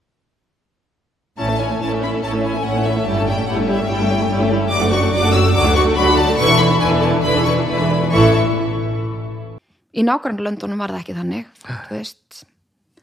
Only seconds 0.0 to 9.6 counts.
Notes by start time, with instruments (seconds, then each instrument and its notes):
1.38 double bass section A1, cello section A2, viola section C#4 E4, violin section C#5 A5
1.48 viola section A3 C#4, violin section A4 E5
1.59 viola section C#4 E4, violin section C#5 G#5
1.69 viola section A3 C#4, violin section A4 E5
1.81 double bass section A1, cello section A2, viola section C#4 E4, violin section C#5 A5
1.91 viola section A3 C#4, violin section A4 E5
2.02 viola section C#4 E4, violin section C#5 B5
2.13 viola section A3 C#4, violin section A4 E5
2.23 double bass section A1, cello section A2, viola section C#4 E4, violin section C#5 A5
2.34 viola section A3 C#4, violin section A4 E5
2.45 viola section C#4 E4, violin section C#5 G#5
2.55 viola section A3 C#4, violin section A4 E5
2.64 double bass section A1, cello section A2, viola section C#4 E4, violin section C#5 F#5
2.76 viola section A3 C#4, violin section A4 E5
2.86 viola section C#4 E4, violin section C#5 E5
2.97 viola section A3 C#4, violin section A4 E5
3.06 double bass section G1, cello section G2, viola section G3 E4, violin section G4 C#5 A5
3.17 viola section A3 C#4, violin section A4 E5
3.28 viola section G3 E4, violin section G4 C#5 G5
3.38 viola section A3 C#4, violin section A4 E5
3.47 double bass section G1, cello section G2, viola section G3 E4, violin section G4 C#5 F#5
3.58 viola section A3 C#4, violin section A4 E5
3.68 viola section G3 E4, violin section G4 C#5 E5
3.78 viola section A3 C#4, violin section A4 E5
3.88 double bass section G1, cello section G2, viola section G3 E4, violin section G4 C#5 G5
3.99 viola section A3 C#4, violin section A4 E5
4.09 viola section G3 E4, violin section G4 C#5
4.20 viola section A3 C#4, violin section A4 E5
4.29 double bass section G1, cello section G2, viola section G3 E4, violin section G4 C#5
4.40 viola section A3 C#4, violin section A4 E5
4.51 viola section G3 E4, violin section G4 C#5
4.61 viola section A3 C#4, violin section A4 E5
4.70 double bass section F#1, cello section F#2, viola section F#3 F#4, violin section F#4 D5 D6
4.81 viola section A3 D4, violin section A4 F#5
4.91 viola section F#3 F#4, violin section F#4 D5 C#6
5.02 viola section A3 D4, violin section A4 F#5
5.12 double bass section F#1, cello section F#2, viola section F#3 F#4, violin section F#4 D5 D6
5.24 viola section A3 D4, violin section A4 F#5
5.33 viola section F#3 F#4, violin section F#4 D5 E6
5.44 viola section A3 D4, violin section A4 F#5
5.53 double bass section D2, cello section D2, viola section F#3 F#4, violin section F#4 D5 D6
5.65 viola section A3 D4, violin section A4 F#5
5.75 viola section F#3 F#4, violin section F#4 D5 C#6
5.87 viola section A3 D4, violin section A4 F#5
5.96 cello section D2, double bass section D2, viola section F#3 F#4, violin section F#4 D5 B5
6.07 viola section A3 D4, violin section A4 F#5
6.17 viola section F#3 F#4, violin section F#4 D5 A5
6.28 viola section A3 D4, violin section A4 F#5
6.37 double bass section E1, cello section E2, viola section D3 E4, violin section B4 D5 C#6
6.48 viola section E3 D4, violin section A4 E5
6.58 viola section D3 E4, violin section B4 D5 B5
6.69 viola section E3 D4, violin section A4 E5
6.80 double bass section E1, cello section E2, viola section D3 E4, violin section B4 D5 G#5
6.90 viola section E3 D4, violin section A4 E5
7.01 viola section D3 E4, violin section B4 D5 A5
7.12 viola section E3 D4, violin section A4 E5
7.23 double bass section E1, cello section E2, viola section D3 E4, violin section B4 D5 B5
7.35 viola section E3 D4, violin section G#4 E5
7.45 viola section D3 E4, violin section B4 D5 C#6
7.57 viola section E3 D4, violin section G#4 E5
7.67 double bass section E1, cello section E2, viola section D3 E4, violin section B4 D5 B5
7.78 viola section E3 D4, violin section G#4 E5
7.90 viola section D3 E4, violin section B4 D5
8.01 viola section E3 D4, violin section G#4 E5
8.12 double bass section A1, cello section A2, viola section E3 E4, violin section A4 E5 C#6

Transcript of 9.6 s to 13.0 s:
í nákvæmlega löndunum var það ekki þannig þú veist